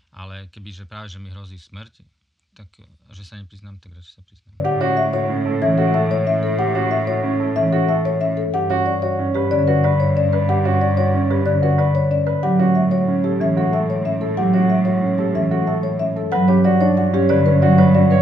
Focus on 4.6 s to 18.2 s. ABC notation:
X:1
M:6/4
L:1/8
Q:1/4=185
K:Glyd
V:1 name="Marimba"
f c e c z2 e A e c e A | f c e c z2 e A e c e A | f c d c z G d B d c d B | f c d c z G d B d c d B |
f c e c z G e A e c e A | f c e c z G e A e c e A | f c d c f G d B d c d B |]
V:2 name="Grand piano"
G F z F C A C F A z3 | G F z F C A C F A z3 | G F z F C B C F B z2 B | G F z F C B C F B z2 B |
G F z F C A C F A z2 A | G F z F C A C F A z2 A | B G F D F C B C F B F c |]
V:3 name="Marimba"
z C z4 E, z3 C z | z C z4 E, z3 C z | z C z4 D, z3 C z | z C z4 D, z3 C z |
F, C z4 E, z3 C z | F, C z4 E, z3 C z | F, C z4 D, z F, z C z |]
V:4 name="Cello" clef=bass
A,,12- | A,,12 | G,,12- | G,,12 |
A,,12- | A,,12 | G,,12 |]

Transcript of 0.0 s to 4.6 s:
Ale keby, že práve, že mi hrozí smrť, tak že sa nepriznám, tak radšej sa priznám.